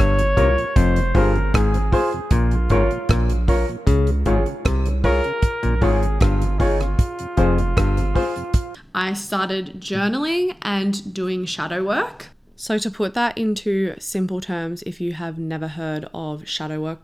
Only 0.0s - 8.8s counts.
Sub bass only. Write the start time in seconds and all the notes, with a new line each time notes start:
0.00 G1
0.38 C2
0.77 F1
1.16 G1
1.55 G#1
2.32 A#1
2.71 G#1
3.10 A#1
3.88 C#2
4.27 G#1
4.66 C2
5.65 A#1
5.82 G#1
6.22 G1
7.38 F1
7.78 G1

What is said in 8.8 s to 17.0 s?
I started journaling and doing shadow work. So, to put that into simple terms, if you have never heard of shadow work